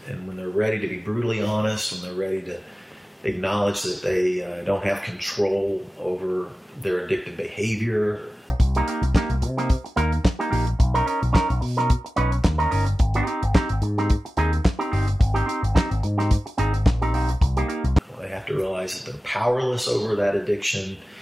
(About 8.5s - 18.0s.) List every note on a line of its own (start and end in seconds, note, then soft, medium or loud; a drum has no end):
8.60 8.80 C2 loud
8.60 muted clean electric guitar stroke soft
8.60 kick loud
8.60 closed hi-hat medium
8.75 8.86 A#3 medium
8.75 8.88 D#4 medium
8.75 8.88 G4 medium
8.75 closed hi-hat medium
8.88 9.02 A#3 medium
8.88 9.03 D#4 medium
8.88 9.02 G4 medium
8.88 closed hi-hat medium
9.02 9.11 C2 loud
9.02 muted clean electric guitar stroke soft
9.02 closed hi-hat medium
9.15 9.34 A#3 medium
9.15 9.31 D#4 medium
9.15 9.30 G4 medium
9.15 kick loud
9.15 snare loud
9.15 clap medium
9.30 9.44 C2 medium
9.30 muted clean electric guitar stroke medium
9.30 closed hi-hat soft
9.42 9.74 C3 loud
9.42 muted clean electric guitar stroke soft
9.42 closed hi-hat medium
9.57 9.70 A#3 medium
9.57 9.70 D#4 medium
9.57 9.69 G4 medium
9.57 snare soft
9.57 closed hi-hat soft
9.69 kick loud
9.69 closed hi-hat medium
9.84 muted clean electric guitar stroke soft
9.84 closed hi-hat soft
9.96 10.18 D#2 medium
9.96 10.15 A#3 medium
9.96 10.13 D#4 medium
9.96 10.13 A#4 loud
9.96 closed hi-hat medium
10.12 muted clean electric guitar stroke soft
10.12 closed hi-hat soft
10.24 muted clean electric guitar stroke soft
10.24 kick loud
10.24 snare loud
10.24 clap medium
10.39 10.49 A#3 medium
10.39 10.50 D#4 medium
10.39 10.50 G4 medium
10.39 closed hi-hat soft
10.50 10.73 A#1 medium
10.50 10.66 A#3 medium
10.50 10.66 D#4 medium
10.50 10.65 G4 medium
10.50 open hi-hat medium
10.67 closed hi-hat medium
10.79 11.00 B1 loud
10.79 muted clean electric guitar stroke soft
10.79 kick loud
10.79 closed hi-hat medium
10.94 11.05 C#4 medium
10.94 11.05 D#4 medium
10.94 11.06 A#4 medium
10.94 closed hi-hat medium
11.06 11.22 C#4 medium
11.06 11.21 D#4 medium
11.06 11.20 A#4 medium
11.06 closed hi-hat medium
11.21 11.32 B1 loud
11.21 muted clean electric guitar stroke soft
11.21 closed hi-hat soft
11.33 11.52 C#4 medium
11.33 11.49 D#4 medium
11.33 11.48 A#4 loud
11.33 kick loud
11.33 snare loud
11.33 clap loud
11.49 11.59 B1 loud
11.49 muted clean electric guitar stroke medium
11.49 closed hi-hat soft
11.61 11.94 B2 medium
11.61 muted clean electric guitar stroke soft
11.61 open hi-hat medium
11.77 11.90 C#4 soft
11.77 11.90 D#4 medium
11.77 11.89 A#4 medium
11.77 snare soft
11.77 closed hi-hat soft
11.90 kick loud
11.90 closed hi-hat medium
12.05 muted clean electric guitar stroke soft
12.05 closed hi-hat soft
12.16 12.38 B1 medium
12.16 12.35 C#4 medium
12.16 12.32 D#4 medium
12.16 12.32 B4 medium
12.16 closed hi-hat medium
12.32 muted clean electric guitar stroke soft
12.32 closed hi-hat soft
12.44 12.65 D#2 loud
12.44 muted clean electric guitar stroke soft
12.44 kick loud
12.44 snare loud
12.44 clap loud
12.58 12.69 C#4 medium
12.58 12.70 D#4 medium
12.58 12.70 A#4 medium
12.58 closed hi-hat soft
12.71 12.93 G1 medium
12.71 12.87 C#4 medium
12.71 12.85 D#4 medium
12.71 12.84 A#4 medium
12.71 open hi-hat medium
12.86 muted clean electric guitar stroke soft
12.86 closed hi-hat medium
12.99 13.20 G#1 loud
12.99 muted clean electric guitar stroke soft
12.99 kick loud
12.99 closed hi-hat medium
13.14 13.26 C4 medium
13.14 13.27 D#4 medium
13.14 13.27 G4 medium
13.14 closed hi-hat medium
13.27 13.42 C4 medium
13.27 13.42 D#4 medium
13.27 13.41 G4 medium
13.27 closed hi-hat medium
13.43 13.52 G#1 loud
13.43 muted clean electric guitar stroke soft
13.43 closed hi-hat medium
13.55 13.73 C4 loud
13.55 13.70 D#4 loud
13.55 13.69 G4 loud
13.55 kick loud
13.55 snare loud
13.55 clap loud
13.69 13.79 G#1 loud
13.69 muted clean electric guitar stroke soft
13.69 closed hi-hat medium
13.82 14.14 G#2 loud
13.82 muted clean electric guitar stroke soft
13.82 closed hi-hat medium
13.98 14.10 C4 medium
13.98 14.10 D#4 medium
13.98 14.10 G4 medium
13.98 snare soft
13.98 closed hi-hat soft
14.10 kick loud
14.10 closed hi-hat medium
14.25 muted clean electric guitar stroke soft
14.25 closed hi-hat soft
14.37 14.58 D#2 loud
14.37 14.56 C4 medium
14.37 14.53 D#4 medium
14.37 14.52 G#4 loud
14.37 closed hi-hat medium
14.53 muted clean electric guitar stroke medium
14.53 closed hi-hat soft
14.64 muted clean electric guitar stroke medium
14.64 kick loud
14.64 snare loud
14.64 clap loud
14.79 14.90 C4 medium
14.79 14.91 D#4 medium
14.79 14.92 G4 medium
14.79 closed hi-hat soft
14.92 15.13 G1 medium
14.92 15.07 C4 medium
14.92 15.07 D#4 medium
14.92 15.06 G4 medium
14.92 open hi-hat medium
15.07 muted clean electric guitar stroke soft
15.07 closed hi-hat medium
15.20 15.41 G#1 loud
15.20 muted clean electric guitar stroke soft
15.20 kick loud
15.20 closed hi-hat medium
15.34 15.45 C4 medium
15.34 15.46 D#4 medium
15.34 15.47 G4 medium
15.34 closed hi-hat medium
15.46 15.62 C4 medium
15.46 15.62 D#4 medium
15.46 15.61 G4 medium
15.46 closed hi-hat medium
15.63 15.72 G#1 loud
15.63 muted clean electric guitar stroke soft
15.63 closed hi-hat medium
15.75 15.94 C4 medium
15.75 15.90 D#4 medium
15.75 15.89 G4 medium
15.75 kick loud
15.75 snare loud
15.75 clap loud
15.90 16.00 G#1 medium
15.90 muted clean electric guitar stroke soft
15.90 closed hi-hat medium
16.03 16.36 G#2 medium
16.03 muted clean electric guitar stroke soft
16.03 closed hi-hat medium
16.18 16.31 C4 medium
16.18 16.30 D#4 medium
16.18 16.30 G4 medium
16.18 snare soft
16.18 closed hi-hat soft
16.31 kick loud
16.31 closed hi-hat medium
16.46 muted clean electric guitar stroke soft
16.46 closed hi-hat medium
16.58 16.86 G#1 medium
16.58 16.77 C4 medium
16.58 16.73 D#4 loud
16.58 16.73 G#4 loud
16.58 closed hi-hat medium
16.74 muted clean electric guitar stroke medium
16.74 closed hi-hat medium
16.86 17.13 A#1 medium
16.86 muted clean electric guitar stroke soft
16.86 kick loud
16.86 snare loud
16.86 clap medium
17.02 17.13 C4 medium
17.02 17.13 D#4 medium
17.02 17.14 G4 medium
17.02 closed hi-hat soft
17.13 17.34 B1 medium
17.13 17.29 C4 medium
17.13 17.29 D#4 medium
17.13 17.29 G4 medium
17.13 open hi-hat medium
17.29 muted clean electric guitar stroke medium
17.29 closed hi-hat medium
17.41 17.62 C2 loud
17.41 muted clean electric guitar stroke soft
17.41 kick loud
17.41 closed hi-hat medium
17.57 17.67 A#3 medium
17.57 17.68 D#4 medium
17.57 17.68 G4 medium
17.57 closed hi-hat medium
17.68 17.84 A#3 medium
17.68 17.84 D#4 medium
17.68 17.83 G4 medium
17.68 closed hi-hat medium
17.84 17.93 C2 loud
17.84 muted clean electric guitar stroke soft
17.84 closed hi-hat medium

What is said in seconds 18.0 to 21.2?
they have to realize that they're powerless over that addiction,